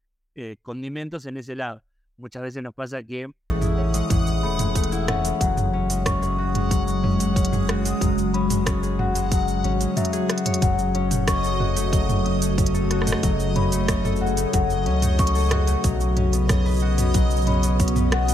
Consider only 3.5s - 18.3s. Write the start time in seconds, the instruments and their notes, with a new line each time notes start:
Already playing: analog synth bass A1, harp E3 G#3 A3 C#4 E4, ambient pad G#4 C#5, synth texture F#5 D#6, celesta C#6
3.61 harp E4, mid tom, shaker
3.78 harp C#4
3.94 harp G#3, closed hi-hat, shaker
4.10 analog synth bass A1, harp E3, kick, closed hi-hat, mid tom, shaker
4.27 shaker
4.43 analog synth bass E1, harp A3, celesta B5
4.59 harp G#3, closed hi-hat, mid tom, shaker
4.75 harp A3, kick, closed hi-hat, shaker
4.84 closed hi-hat
4.92 harp E4, shaker
5.08 harp C#4, celesta F#5, cross-stick, closed hi-hat, mid tom
5.25 harp G#3, closed hi-hat, shaker
5.41 analog synth bass F#1, ambient pad C#3, harp F#3, celesta F#5, kick, closed hi-hat, shaker
5.57 mid tom, shaker
5.73 harp C#4
5.78 ambient pad G#3
5.90 harp G#3, closed hi-hat, shaker
6.06 harp C#4, celesta C#6, kick, cross-stick, closed hi-hat, mid tom, shaker
6.22 harp G#4, shaker
6.38 harp F#4
6.55 harp G#3, closed hi-hat, mid tom
6.71 harp F#3, kick, closed hi-hat, shaker
6.82 ambient pad F#4
6.88 shaker
7.03 harp C#4, mid tom
7.20 harp G#3, closed hi-hat, shaker
7.36 harp C#4, kick, closed hi-hat, shaker
7.45 closed hi-hat
7.52 harp G#4, mid tom, shaker
7.69 harp F#4, cross-stick, closed hi-hat
7.85 harp G#3, closed hi-hat, shaker
8.01 analog synth bass F#1, harp F#3, kick, closed hi-hat, mid tom, shaker
8.18 shaker
8.34 harp C#4, celesta B5, closed hi-hat
8.50 harp G#3, closed hi-hat, mid tom, shaker
8.66 harp C#4, kick, cross-stick, closed hi-hat, shaker
8.83 harp G#4, shaker
8.99 harp F#4, celesta F#5, mid tom
9.15 harp G#3, closed hi-hat, shaker
9.32 harp F#3, celesta F#5, kick, closed hi-hat, shaker
9.48 shaker
9.64 analog synth bass G#1, harp C#4, closed hi-hat
9.80 harp G#3, closed hi-hat, shaker
9.97 harp F#3, celesta E5, closed hi-hat, mid tom, shaker
10.05 closed hi-hat
10.13 harp G#4, closed hi-hat, shaker
10.29 harp F#4, cross-stick, closed hi-hat
10.38 closed hi-hat
10.45 harp C#5, closed hi-hat, mid tom
10.54 closed hi-hat
10.62 analog synth bass F#1, harp F#3, synth texture D#5 D#6, celesta F#5, kick, closed hi-hat, mid tom, shaker
10.79 shaker
10.95 harp C#4, closed hi-hat
11.11 harp A3, closed hi-hat, mid tom, shaker
11.27 harp C#4, celesta C#6, kick, cross-stick, closed hi-hat, shaker
11.40 ambient pad A3, harp A4, shaker
11.60 harp F#4, mid tom
11.76 harp A3, closed hi-hat, shaker
11.93 harp F#3, kick, closed hi-hat, shaker
12.09 mid tom, shaker
12.25 harp C#4, closed hi-hat
12.42 harp A3, closed hi-hat, shaker
12.58 harp C#4, kick, closed hi-hat, mid tom, shaker
12.66 closed hi-hat
12.74 harp A4, shaker
12.91 harp F#4, cross-stick, closed hi-hat
13.02 cross-stick
13.07 harp A3, closed hi-hat, mid tom, shaker
13.12 cross-stick
13.23 analog synth bass F#1, harp F#3, kick, closed hi-hat, shaker
13.40 shaker
13.56 harp C#4, celesta B5, closed hi-hat, mid tom
13.72 harp A3, closed hi-hat, shaker
13.88 harp C#4, kick, cross-stick, closed hi-hat, shaker
14.05 harp A4, mid tom, shaker
14.16 shaker
14.21 harp F#4, celesta F#5
14.27 shaker
14.37 harp A3, closed hi-hat, shaker
14.53 analog synth bass F#1, harp F#3, celesta F#5, kick, closed hi-hat, mid tom, shaker
14.70 shaker
14.86 analog synth bass C#2, harp C#4, closed hi-hat
15.02 harp A3, closed hi-hat, mid tom, shaker
15.19 harp C#4, celesta C#6, kick, closed hi-hat, shaker
15.27 closed hi-hat
15.35 harp A4, shaker
15.38 shaker
15.41 shaker
15.43 shaker
15.46 shaker
15.49 harp F#4, cross-stick, closed hi-hat, mid tom, shaker
15.67 harp A3, closed hi-hat, shaker
15.84 analog synth bass B1, harp F#3, kick, closed hi-hat, shaker
16.00 shaker
16.16 harp C#4, closed hi-hat, mid tom
16.33 harp B3, closed hi-hat, shaker
16.40 ambient pad B3
16.49 harp C#4, kick, cross-stick, closed hi-hat, mid tom, shaker
16.66 harp B4, shaker
16.68 shaker
16.71 shaker
16.74 shaker
16.77 shaker
16.79 harp F#4, shaker
16.98 harp B3, closed hi-hat, mid tom, shaker
17.14 harp F#3, kick, closed hi-hat, shaker
17.31 shaker
17.36 shaker
17.42 shaker
17.47 harp C#4, celesta B5, closed hi-hat, mid tom
17.63 harp B3, closed hi-hat, shaker
17.80 harp C#4, kick, closed hi-hat, shaker
17.88 closed hi-hat
17.96 harp B4, mid tom, shaker
18.12 harp F#4, celesta F#5, cross-stick, closed hi-hat
18.28 harp B3, closed hi-hat, shaker